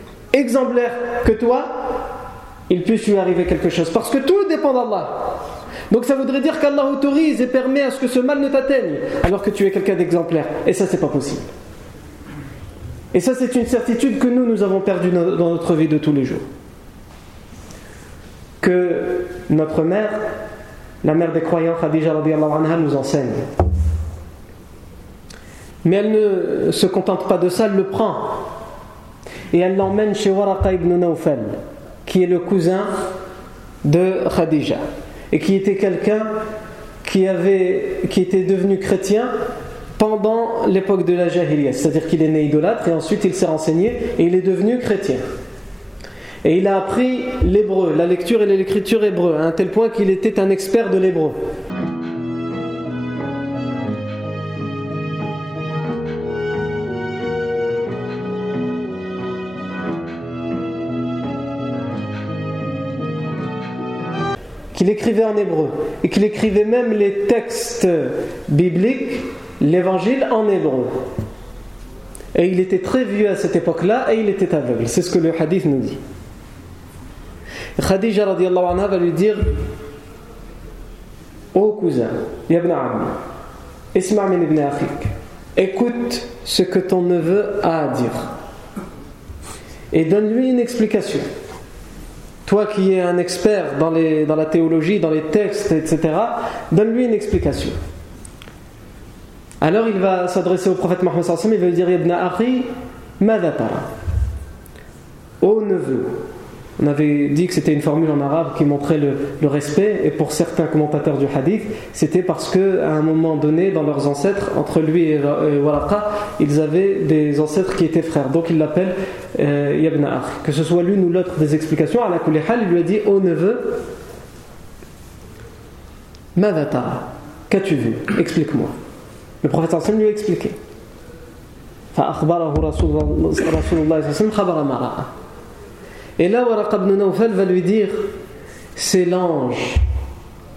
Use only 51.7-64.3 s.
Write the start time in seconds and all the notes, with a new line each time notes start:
Already playing: B1 E2 F#2 D#4 F#4 B4 D#5
51.70 E3 B3
51.77 G#4
51.81 E2 E4
52.16 B2 G#4 E5
52.51 E2 A#3
52.85 B2 D#4 G#4 B4
53.18 E2 C#4 G#4
53.54 B2 G#4 E5
53.70 G#2
53.75 C4
53.79 D#4
53.84 C4 G#4
53.88 G#2 D#5
54.22 D#3 G#4 D#5
54.53 G#2 C#3 G#3
54.89 D#3 G#4 D#5
55.21 G#2 G#4
55.55 D#3 G#4 D#5
55.70 D#3
55.75 A#3
55.79 D#4
55.83 F#4
55.88 D#2 G#4
56.21 A#2 A#4 F#5
56.54 D#2 G#2
56.87 A#2 F#4 A#4 F#5
57.19 D#2 F#4 A#4
57.54 A#2 A#4 F#5
57.68 B2
57.73 B3
57.78 D#4
57.82 F#4 G#4
57.86 B1 B2 B4 D#5
58.20 F#2 B4 D#5
58.54 E2 B2
58.87 F#2 F#4 B4 D#5
59.21 B2 F#4
59.53 F#2 B4 D#5
59.70 E2
59.74 B3
59.79 E4
59.83 E2 E4 G#4
60.21 B2 G#4 E5
60.54 E2 A#3
60.87 B2 G#4 E5
61.22 E2 C#4 G#4
61.57 B2 G#4 E5
61.73 G#2
61.77 G#3
61.82 D#4
61.86 G#4
61.90 G#2 C4 G#4 D#5
62.25 D#3 G#4 D#5
62.61 G#2 C#3
62.98 D#3 A#3 G#4 D#5
63.18 B2
63.22 A3
63.27 D#4
63.32 F#4
63.37 B1 B2 B3 A4 D#5
63.78 D#4 F#4 A4 D#5
63.99 E3
64.03 B3
64.08 E4
64.12 G4
64.17 E1 E2 G4 G5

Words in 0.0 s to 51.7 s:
exemplaire que toi, il puisse lui arriver quelque chose. Parce que tout dépend d'Allah. Donc ça voudrait dire qu'Allah autorise et permet à ce que ce mal ne t'atteigne, alors que tu es quelqu'un d'exemplaire. Et ça, c'est pas possible. Et ça, c'est une certitude que nous, nous avons perdue dans notre vie de tous les jours. Que notre mère, la mère des croyants, Khadija anha, nous enseigne. Mais elle ne se contente pas de ça, elle le prend. Et elle l'emmène chez Waraqa ibn Nawfal, qui est le cousin de Khadija. Et qui était quelqu'un qui, avait, était devenu chrétien pendant l'époque de la Jahiliya, c'est-à-dire qu'il est né idolâtre et ensuite il s'est renseigné et il est devenu chrétien. Et il a appris l'hébreu, la lecture et l'écriture hébreu, à un tel point qu'il était un expert de l'hébreu,